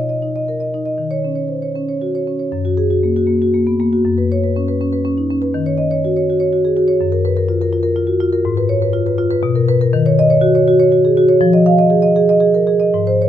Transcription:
marimba
Already playing: B2
0.09 D#5
0.22 D#4
0.36 D#5
0.48 A#4
0.60 D#5
0.74 D#4
0.86 D#5
0.98 D#3
1.11 C#5
1.25 C#4
1.35 C#5
1.48 C5
1.62 C#5
1.76 C#4
1.89 C#5
2.02 F#4
2.15 C#5
2.27 C#4
2.39 C#5
2.52 F#2
2.65 F#4
2.77 G#4
2.90 F#4
3.03 A#3
3.17 F#4
3.27 A#3
3.42 F#4
3.54 A#3
3.67 B3
3.80 A#3
3.93 F#4
4.05 F#2
4.18 B4
4.32 C#5
4.44 B4
4.56 C#4
4.68 B4
4.81 C#4
4.93 B4
5.05 C#4
5.18 D#4
5.31 C#4
5.42 B4
5.54 D#3
5.66 C#5
5.78 D#5
5.91 C#5
6.04 F#4
6.17 C#5
6.30 F#4
6.40 C#5
6.53 F#4
6.65 G#4
6.77 F#4
6.88 C#5
7.01 F#2
7.12 A#4
7.25 B4
7.37 A#4
7.49 F4
7.61 A#4
7.73 F4
7.83 A#4
7.96 F4
8.07 F#4
8.20 F4
8.33 A#4
8.45 G#2
8.57 B4
8.69 C#5
8.82 B4
8.93 F4
9.06 B4
9.18 F4
9.31 B4
9.43 B2
9.55 A#4
9.69 B4
9.81 A#4
9.93 D#3
10.06 C#5
10.19 D#5
10.30 C#5
10.41 F#4
10.55 C#5
10.68 F#4
10.80 C#5
10.92 F#4
11.05 G#4
11.17 F#4
11.29 C#5
11.41 F3
11.53 D#5
11.66 F5
11.79 D#5
11.90 G#4
12.02 D#5
12.16 G#4
12.29 D#5
12.40 G#4
12.54 A#4
12.67 G#4
12.80 D#5
12.94 G#2
13.07 C5
13.22 C#5

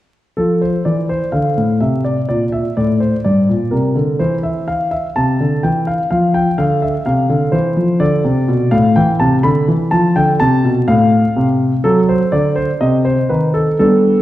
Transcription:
grand piano
0.37 F3 A4
0.61 C5
0.85 E3 D5
1.09 C5
1.32 D3 F5
1.57 A2
1.80 C3 E5
2.04 D5
2.29 A#2 D5
2.52 E5
2.77 A2 D5
3.00 C5
3.24 G2 D5
3.49 A#2
3.71 C3 A#4
3.96 D3
4.19 E3 C5
4.43 E5
4.68 F5
4.91 E5
5.16 C3 A5
5.40 D3
5.63 E3 G5
5.87 F5
6.11 F3 F5
6.34 G5
6.58 D3 F5
6.82 E5
7.06 C3 F5
7.29 D3
7.52 E3 C5
7.77 F3
8.00 D3 D5
8.24 C3
8.48 B2
8.71 A2 F5
8.96 E3 G5
9.20 C3 A5
9.43 D3 B5
9.68 E3
9.91 F3 A5
10.16 D3 G5
10.40 C3 A5
10.64 B2
10.88 A2 F5
11.36 C3
11.84 F#3 A4
12.09 C5
12.32 D3 D5
12.56 C5
12.81 C3 D#5
13.05 C5
13.29 D#3 B4
13.54 A4
13.79 G3 B3 D4 A4

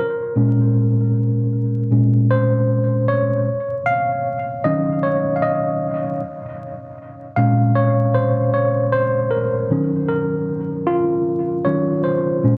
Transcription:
tine electric piano
Already playing: A#4
0.36 A#2 G#3 C#4
1.92 A#2 G#3 C#4
2.31 C5
3.08 C#5
3.86 F5
4.64 D#3 F#3 C#4 D#5
5.03 C#5
5.36 F5
5.42 D#5
7.36 A#2 G#3 C#4 F5
7.75 C#5
8.14 C5
8.54 C#5
8.92 C5
9.31 A#4
9.71 D#3 F#3 C#4
10.08 A#4
10.87 F4
11.64 D#3 F#3 C#4 C#5
12.04 C5
12.43 A#2 G#3 C#4

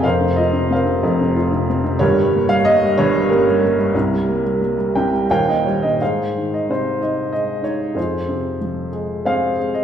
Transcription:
upright piano
0.03 F1 F2 A#4 C5 F5
0.20 C3
0.36 F4 D#5
0.53 C3
0.71 C4 A#4 C5 F5
0.86 C3
1.03 F1 F2
1.20 C3
1.36 F4
1.52 C3
1.70 C4
1.84 C3
1.99 G1 G2 G4 A#4 C#5
2.18 G3
2.35 A#3
2.48 G3 F5
2.64 A#3 D#5
2.83 G3
2.98 G1 G2 C#5
3.15 G3
3.29 A#3 C#4 G4 A#4
3.48 G3
3.63 A#3
3.79 G3
3.94 C2 C3
4.13 G3
4.28 A#3
4.44 G3
4.60 A#3
4.77 G3
4.95 C2 C3 G5
5.12 G3
5.30 D#1 D#2 A#4 C#5 F5 G5
5.49 A#2 D#5
5.65 G3 C#5
5.83 A#2 D#5
6.01 G#2 G#4 C5 F5
6.38 D#3
6.54 D#5
6.69 C3 C5
7.01 D#4 D#5
7.31 G#3 D#5
7.62 D#4 C#5
7.95 F2 C5
7.99 F4 G#4
8.29 C3
8.61 F3
8.92 G#3
9.25 C4 G#4 C5 F5
9.58 G#3
9.74 D#5

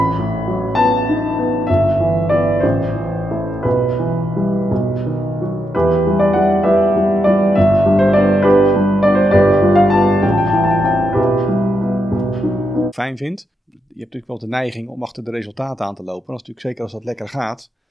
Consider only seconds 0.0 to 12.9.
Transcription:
upright piano
Already playing: A1 B5
0.18 A2
0.47 F#3
0.75 B3 A5
1.09 D#4
1.38 B3
1.67 G1 E5
2.00 E3
2.29 B3 E4 D5
2.60 A1 C5
2.95 E3
3.31 A3 E4
3.63 B1 B4
3.99 E3
4.36 G3 E4
4.71 B1
5.06 D#3
5.41 F#3 F#4
5.75 E2 E4 G4 B4
6.07 G3 E4
6.19 D5
6.33 G3 E4 F#5
6.63 G3 E4 G4 B4 E5
6.96 G3 E4
7.24 G3 E4 D5
7.55 G1 E5
7.86 G3 D4
7.99 C5
8.13 B3 D4 D5
8.42 B3 D4 G4 B4
8.75 G3 D4
9.03 B3 D4 D5
9.15 C5
9.31 G1 G4 B4 D5
9.62 G3 F4
9.76 F5
9.90 B3 F4 A5
10.22 A1 G5
10.31 A5
10.38 G5
10.47 A5
10.53 E3 E4 G5
10.64 A5
10.71 G5
10.79 A5
10.84 C4 E4 G5
11.13 B1 E4 G4 B4
11.48 G3 E4
11.81 B3 E4
12.12 B1
12.43 F#3 D#4
12.74 B3 D#4

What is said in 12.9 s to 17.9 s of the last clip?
fijn vindt. Je hebt natuurlijk wel de neiging om achter de resultaten aan te lopen. Dat is natuurlijk zeker als dat lekker gaat